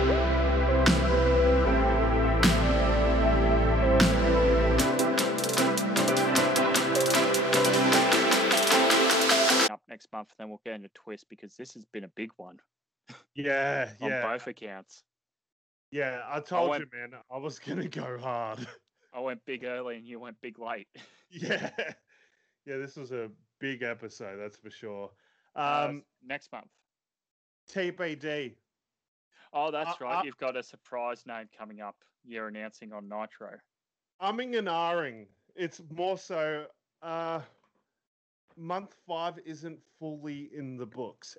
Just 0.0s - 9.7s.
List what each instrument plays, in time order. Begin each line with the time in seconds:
Already playing: detuned saw bass C2, grand piano C3 C4 D4 E4 B4, ambient pad C3 G3 E4 G4 B4, supersaw synth C4 E4 G4 B4 E5, soft synth lead G4, downlifter
0.09 soft synth lead E5
0.68 soft synth lead C5
0.87 snare
0.98 soft synth lead B4
1.64 detuned saw bass A1, ambient pad G3 A3 E4, grand piano A3 E4 G4 B4, supersaw synth C4 E4 G4 A4 E5, soft synth lead G5
1.68 grand piano C4
2.25 soft synth lead E5
2.44 snare
2.55 soft synth lead D5
3.23 soft synth lead E5
3.81 soft synth lead C5
4.01 snare
4.12 soft synth lead B4
4.77 grand piano C3 C4 D4 E4 B4, ambient pad C3 G3 E4 G4, supersaw synth C4 E4 G4 B4 E5, snare, closed hi-hat, riser
4.99 supersaw synth C4 E4 G4 B4 E5, closed hi-hat
5.19 snare, closed hi-hat
5.38 soft synth lead A4, closed hi-hat
5.44 closed hi-hat
5.49 closed hi-hat
5.53 closed hi-hat
5.58 supersaw synth C4 E4 G4 B4 E5, snare, closed hi-hat
5.69 soft synth lead G4
5.78 closed hi-hat
5.96 grand piano C3 C4 D4 E4 C5, snare, closed hi-hat
6.08 supersaw synth C4 E4 G4 B4 D5, closed hi-hat
6.17 supersaw synth C4 E4 G4 B4 G5, open hi-hat
6.27 supersaw synth C4 E4 G4 B4 A5
6.34 grand piano C3 C4 D4 E4, supersaw synth C4 E4 G4 B4 E5, soft synth lead E5, snare, closed hi-hat
6.38 grand piano B4
6.56 supersaw synth C4 E4 G4 B4 E5, closed hi-hat
6.76 snare, closed hi-hat
6.95 soft synth lead C5, closed hi-hat
7.00 closed hi-hat
7.06 closed hi-hat
7.10 closed hi-hat
7.15 supersaw synth C4 E4 G4 B4 E5, snare, closed hi-hat
7.25 soft synth lead B4
7.34 closed hi-hat
7.53 grand piano C3 C4 D4 E4 B4, snare, closed hi-hat
7.65 supersaw synth C4 E4 G4 B4 D5, closed hi-hat
7.74 supersaw synth C4 E4 G4 B4 G5, open hi-hat
7.84 supersaw synth C4 E4 G4 B4 A5
7.91 grand piano A3 E4 G4 B4, ambient pad A3, supersaw synth C4 E4 G4 A4 E5, soft synth lead G5, snare, closed hi-hat
7.95 grand piano C5
8.13 supersaw synth C4 E4 G4 A4 E5, snare, closed hi-hat
8.32 snare, closed hi-hat
8.52 soft synth lead E5, snare, closed hi-hat
8.57 closed hi-hat
8.63 closed hi-hat
8.67 grand piano A3 E4, closed hi-hat
8.72 supersaw synth C4 E4 G4 A4 E5, grand piano G4 B4 C5, soft synth lead G5, snare, closed hi-hat
8.91 supersaw synth C4 E4 G4 A4 E5, snare, closed hi-hat
9.11 snare, closed hi-hat
9.21 closed hi-hat
9.30 soft synth lead E5, snare, open hi-hat
9.48 grand piano A3 E4 G4 B4 C5, supersaw synth C4 E4 G4 A4 E5, soft synth lead G5, snare, closed hi-hat, noise sweep
9.61 snare